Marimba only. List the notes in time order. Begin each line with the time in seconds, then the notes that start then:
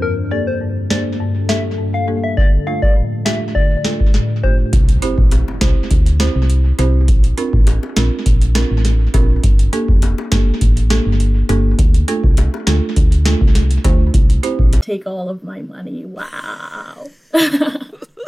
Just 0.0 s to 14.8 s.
0.02 G2
0.31 A#3 D4 G4 A4
0.61 G2
0.90 A#3 D4 G4 C5
1.20 G2
1.49 A#3 D4 G4 A4
1.78 G2
2.08 A#3 D4 G4 A4
2.38 D3
2.67 A3 D4 F4 A4
2.96 A2
3.26 A3 D4 F4 G4
3.55 D3
3.85 A3 D4 F4 A4
4.14 A2
4.44 A3 D4 F4 G4
5.02 C4 E4 G4 C5
5.61 C4 E4 G4 C5
6.20 C4 E4 G4 C5
6.79 C4 E4 G4 C5
7.38 C4 D4 F4 A#4
7.97 C4 D4 F4 A#4
8.55 C4 D4 F4 A#4
9.14 C4 D4 F4 A#4
9.73 A#3 D4 G4 A4
10.32 A#3 D4 G4 A4
10.90 A#3 D4 G4 A4
11.49 A#3 D4 G4 A4
12.08 A3 D4 F4 A4
12.67 A3 D4 F4 A4
13.25 A3 D4 F4 A4
13.84 A3 D4 F4 C5
14.43 C4 E4 G4 C5